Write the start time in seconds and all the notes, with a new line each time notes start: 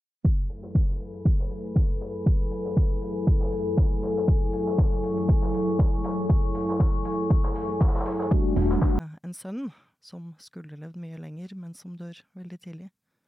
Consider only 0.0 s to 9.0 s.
0.24 F#3 E4 A4 G#5 B5, kick, tambourine
0.49 open hi-hat, tambourine
0.63 snare
0.74 kick, snare, tambourine
0.89 snare
1.00 open hi-hat, tambourine
1.14 open hi-hat
1.25 kick, open hi-hat
1.39 snare
1.50 open hi-hat, tambourine
1.64 closed hi-hat
1.75 kick, snare, tambourine
2.01 snare, open hi-hat, tambourine
2.26 kick, tambourine
2.39 closed hi-hat
2.51 open hi-hat, tambourine
2.65 snare
2.77 kick, snare, tambourine
3.01 open hi-hat, tambourine
3.27 kick, tambourine
3.40 snare
3.52 open hi-hat, tambourine
3.65 closed hi-hat
3.77 kick, snare, tambourine
4.02 snare, open hi-hat, tambourine
4.17 snare
4.28 C#6, kick, tambourine
4.53 open hi-hat, tambourine
4.67 snare
4.78 kick, snare, tambourine
4.91 snare
5.03 open hi-hat, tambourine
5.17 open hi-hat
5.29 kick, open hi-hat
5.42 snare
5.54 open hi-hat, tambourine
5.68 closed hi-hat
5.79 kick, snare, tambourine
6.04 snare, open hi-hat, tambourine
6.29 kick, tambourine
6.43 closed hi-hat
6.54 open hi-hat, tambourine
6.69 snare
6.80 kick, snare, tambourine
7.05 open hi-hat, tambourine
7.30 kick, tambourine
7.44 snare
7.54 open hi-hat, tambourine
7.69 closed hi-hat
7.80 kick, snare, tambourine
7.87 snare, tambourine
7.95 snare, tambourine
8.00 snare, tambourine
8.06 snare, open hi-hat, tambourine
8.19 snare
8.31 G3 A3 D4 F#4 F#5 A5, kick, tambourine
8.56 E1, open hi-hat, tambourine
8.70 snare
8.82 kick, snare, tambourine
8.95 snare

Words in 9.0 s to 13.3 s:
en sønn som skulle levd mye lenger, men som dør veldig tidlig.